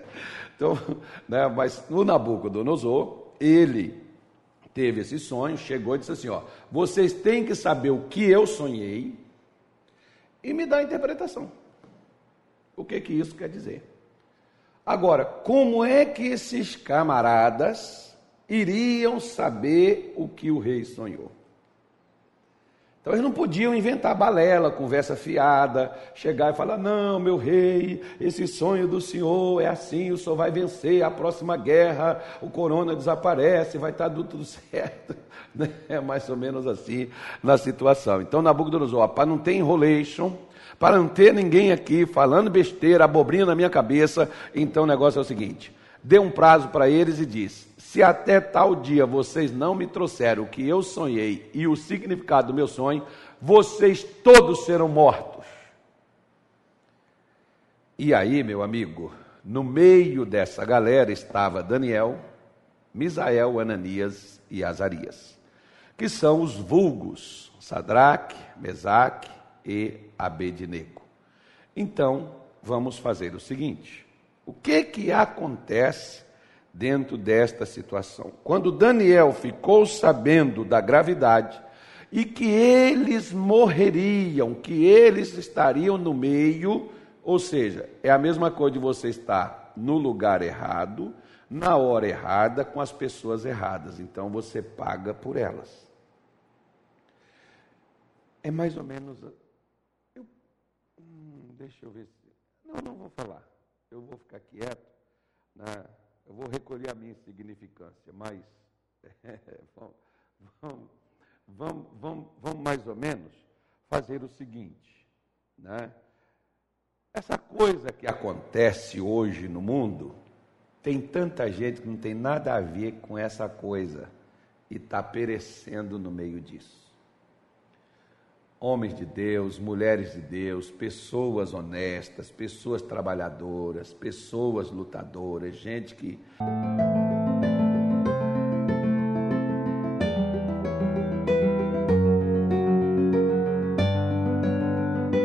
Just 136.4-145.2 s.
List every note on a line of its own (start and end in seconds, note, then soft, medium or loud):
136.40 138.00 A2 medium
136.40 136.94 A3 medium
136.40 136.75 F#5 loud
136.47 137.09 A4 medium
136.63 137.25 C4 medium
136.79 137.40 E3 medium
136.79 137.39 E5 medium
136.95 137.58 A3 medium
137.10 137.73 A4 medium
137.26 137.89 C4 medium
137.42 138.04 E3 medium
137.42 138.03 D5 loud
137.59 138.05 A3 medium
137.74 138.05 A4 medium
137.90 138.05 C4 medium
138.05 139.95 C3 medium
138.05 138.64 C5 loud
138.20 138.82 A3 medium
138.35 138.67 C4 medium
138.52 139.14 E4 medium
138.68 138.97 C4 medium
138.68 139.28 A4 loud
138.83 139.48 A3 medium
138.98 139.30 C4 medium
139.15 139.82 E4 medium
139.31 139.65 C4 medium
139.31 139.96 A4 loud
139.49 140.00 A3 medium
139.66 140.00 C4 medium
139.84 140.00 E4 medium
140.00 141.85 E2 medium
140.00 140.60 D5 loud
140.16 140.65 G3 medium
140.33 140.95 G4 medium
140.48 141.10 E4 medium
140.65 141.26 E3 medium
140.65 141.24 C#5 loud
140.80 141.40 G3 medium
140.96 141.58 G4 medium
141.11 141.73 E4 medium
141.27 141.89 E3 medium
141.27 141.74 B4 loud
141.41 141.88 G3 medium
141.59 141.89 G4 medium
141.74 141.88 E4 medium
141.88 143.77 F#2 loud
141.88 142.48 A#4 loud
142.05 142.65 F#3 medium
142.21 142.49 C#3 medium
142.34 142.96 C#4 medium
142.50 142.80 C#3 medium
142.50 143.12 F#4 loud
142.66 143.28 F#3 medium
142.81 143.12 C#3 medium
142.97 143.61 C#4 medium
143.13 143.45 C#3 medium
143.13 143.77 A#4 loud
143.29 143.80 F#3 medium
143.46 143.80 C#3 medium
143.62 143.80 C#4 medium
143.78 145.25 G2 medium
143.78 144.42 D5 loud
143.94 144.59 D3 medium
144.10 144.76 D4 medium
144.25 144.94 B3 medium
144.43 145.12 G3 medium
144.43 145.10 C#5 loud
144.60 145.12 D3 medium
144.77 145.25 D4 medium
144.95 145.25 B3 medium
145.13 145.25 G3 medium
145.13 145.25 B4 loud